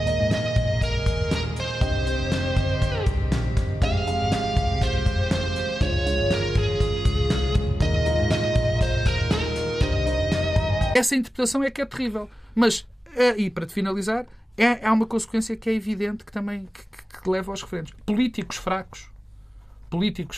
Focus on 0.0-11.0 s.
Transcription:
0.00 0.18 D#2 medium
0.00 0.52 A#2 medium
0.00 3.77 D#3 medium
0.00 1.77 G#3 medium
0.00 1.79 A#3 medium
0.00 1.79 G#4 medium
0.00 0.29 D#5 medium
0.06 0.81 A#3 medium
0.06 0.82 G#4 medium
0.06 0.82 D#5 medium
0.06 closed hi-hat medium
0.20 0.54 G#2 medium
0.31 0.79 D#5 medium
0.31 snare medium
0.31 closed hi-hat medium
0.56 1.06 A#1 medium
0.56 kick medium
0.56 closed hi-hat soft
0.81 1.34 A#4 medium
0.81 kick medium
0.81 closed hi-hat medium
1.06 1.53 D#2 medium
1.06 kick medium
1.06 closed hi-hat medium
1.31 1.41 A#4 medium
1.31 snare loud
1.31 closed hi-hat medium
1.56 3.04 C5 medium
1.56 closed hi-hat medium
1.81 2.18 C2 loud
1.81 2.53 G2 medium
1.81 3.79 G3 medium
1.81 2.01 C4 medium
1.81 3.79 C4 medium
1.81 3.79 G4 medium
1.81 2.01 G4 medium
1.81 2.01 D#5 medium
1.81 kick medium
1.81 closed hi-hat medium
2.07 2.82 C4 medium
2.07 2.82 G4 medium
2.07 2.82 C5 medium
2.07 closed hi-hat medium
2.20 2.54 F1 medium
2.32 snare medium
2.32 closed hi-hat medium
2.56 3.03 G1 medium
2.56 kick medium
2.56 closed hi-hat soft
2.82 kick medium
2.82 closed hi-hat medium
3.06 3.30 C2 medium
3.06 kick medium
3.06 closed hi-hat medium
3.32 3.57 A#1 medium
3.32 snare loud
3.32 closed hi-hat medium
3.57 3.80 G1 medium
3.57 kick medium
3.57 snare soft
3.57 closed hi-hat medium
3.82 4.21 F1 loud
3.82 4.53 C3 soft
3.82 5.79 F3 medium
3.82 4.01 G#3 medium
3.82 5.79 G#3 medium
3.82 5.80 C4 medium
3.82 4.01 G4 medium
3.82 5.80 G4 medium
3.82 4.01 F5 medium
3.82 4.32 F5 medium
3.82 kick medium
3.82 closed hi-hat medium
4.07 4.82 G#3 medium
4.07 4.82 G4 medium
4.07 4.82 F5 medium
4.07 closed hi-hat medium
4.21 4.54 G#1 medium
4.32 4.84 F5 medium
4.32 snare medium
4.32 closed hi-hat medium
4.57 5.03 C2 medium
4.57 kick medium
4.57 closed hi-hat medium
4.82 5.29 C5 medium
4.82 kick medium
4.82 closed hi-hat medium
5.06 5.53 F1 medium
5.06 kick medium
5.06 closed hi-hat medium
5.31 5.82 C5 medium
5.31 snare loud
5.31 closed hi-hat medium
5.56 snare soft
5.56 closed hi-hat medium
5.80 6.17 C#2 medium
5.80 7.79 C#3 medium
5.80 7.79 F3 medium
5.80 9.76 G#3 medium
5.80 6.01 G#3 medium
5.80 7.79 F4 medium
5.80 6.01 F4 medium
5.80 6.01 C#5 medium
5.80 6.33 C#5 medium
5.80 kick medium
5.80 closed hi-hat medium
6.06 6.81 G#3 medium
6.06 6.81 F4 medium
6.06 6.82 C#5 medium
6.06 closed hi-hat medium
6.20 6.54 G1 medium
6.31 6.58 A#4 medium
6.31 snare medium
6.31 closed hi-hat medium
6.55 7.02 G#1 medium
6.55 7.53 G#4 medium
6.55 kick medium
6.55 closed hi-hat medium
6.80 kick medium
6.80 closed hi-hat medium
7.05 7.29 C#2 medium
7.05 kick medium
7.05 closed hi-hat medium
7.30 7.54 C2 medium
7.30 snare loud
7.30 closed hi-hat medium
7.55 7.79 C#2 medium
7.55 kick medium
7.55 closed hi-hat medium
7.80 8.17 D#2 loud
7.80 9.79 A#2 medium
7.80 8.52 A#2 medium
7.80 10.95 D#3 medium
7.80 8.00 G#3 medium
7.80 10.95 D#4 medium
7.80 8.01 D#4 medium
7.80 8.01 A#4 medium
7.80 8.30 D#5 medium
7.80 kick medium
7.80 closed hi-hat medium
8.06 8.81 G#3 medium
8.06 8.81 D#4 medium
8.06 8.81 F4 medium
8.06 closed hi-hat medium
8.19 8.53 G#2 medium
8.31 8.78 D#5 medium
8.31 snare medium
8.31 closed hi-hat medium
8.55 9.06 A#1 medium
8.55 kick medium
8.55 closed hi-hat soft
8.81 9.07 C5 medium
8.81 kick medium
8.81 closed hi-hat medium
9.06 9.52 D#2 loud
9.06 9.31 A#4 medium
9.06 kick medium
9.06 closed hi-hat medium
9.31 9.83 A#4 medium
9.31 snare loud
9.31 closed hi-hat medium
9.56 snare soft
9.56 closed hi-hat medium
9.81 10.17 C2 loud
9.81 10.52 G2 medium
9.81 10.95 C3 medium
9.81 10.95 G3 medium
9.81 10.01 G3 medium
9.81 10.01 D#4 medium
9.81 10.01 C5 medium
9.81 10.95 D#5 medium
9.81 kick medium
9.81 closed hi-hat medium
10.06 10.81 G3 medium
10.06 10.81 D#4 medium
10.06 10.81 C5 medium
10.06 closed hi-hat medium
10.20 10.54 F1 medium
10.32 snare loud
10.32 closed hi-hat medium
10.55 10.95 G1 medium
10.55 10.69 A#5 medium
10.55 kick medium
10.55 closed hi-hat medium
10.69 10.80 G#5 medium
10.81 10.95 G5 medium
10.81 kick medium
10.81 closed hi-hat medium

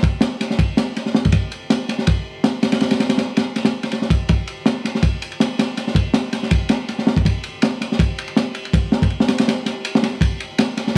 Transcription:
0.03 kick medium
0.03 ride medium
0.21 snare loud
0.21 ride medium
0.41 snare soft
0.41 ride medium
0.50 snare soft
0.59 kick loud
0.59 ride medium
0.77 snare loud
0.77 ride medium
0.96 snare soft
0.96 ride medium
1.06 snare soft
1.15 snare loud
1.25 kick medium
1.25 ride medium
1.32 kick loud
1.32 ride medium
1.52 ride medium
1.70 snare loud
1.70 ride medium
1.89 snare soft
1.89 ride medium
1.98 snare soft
2.07 kick loud
2.07 ride medium
2.44 snare loud
2.44 ride medium
2.63 snare loud
2.63 ride medium
2.72 snare loud
2.72 ride medium
2.81 snare loud
2.81 ride medium
2.91 snare loud
2.91 ride medium
3.00 snare loud
3.00 ride medium
3.09 snare loud
3.09 ride medium
3.18 snare loud
3.18 ride medium
3.37 snare loud
3.37 ride medium
3.56 snare soft
3.56 ride medium
3.65 snare loud
3.65 ride medium
3.83 snare soft
3.83 ride medium
3.92 snare soft
3.92 ride medium
4.02 snare soft
4.10 kick loud
4.10 ride medium
4.29 kick loud
4.29 ride medium
4.47 ride medium
4.66 snare loud
4.66 ride medium
4.85 snare soft
4.85 ride medium
4.95 snare soft
5.03 kick loud
5.03 ride medium
5.22 ride medium
5.32 ride soft
5.40 snare loud
5.40 ride medium
5.59 snare loud
5.59 ride medium
5.77 snare soft
5.77 ride medium
5.87 snare soft
5.95 kick medium
5.95 ride medium
6.14 snare loud
6.14 ride medium
6.33 snare medium
6.33 ride medium
6.43 snare soft
6.51 kick loud
6.51 ride medium
6.69 snare loud
6.69 ride medium
6.89 snare soft
6.89 ride medium
6.99 snare soft
7.07 snare loud
7.16 kick medium
7.16 ride medium
7.25 kick loud
7.25 ride medium
7.44 ride medium
7.62 snare loud
7.62 ride medium
7.81 snare soft
7.81 ride medium
7.92 snare soft
7.99 kick loud
7.99 ride medium
8.18 ride medium
8.28 ride soft
8.37 snare loud
8.37 ride medium
8.55 ride medium
8.65 ride soft
8.73 kick loud
8.73 ride medium
8.92 snare loud
9.02 kick medium
9.02 ride medium
9.10 ride soft
9.20 snare loud
9.28 snare loud
9.28 ride medium
9.38 snare loud
9.38 ride medium
9.48 snare loud
9.48 ride medium
9.66 snare soft
9.66 ride medium
9.85 ride medium
9.95 snare loud
10.03 snare loud
10.03 ride medium
10.21 kick loud
10.21 ride medium
10.40 ride medium
10.58 snare loud
10.58 ride medium
10.77 snare soft
10.77 ride medium
10.87 snare soft

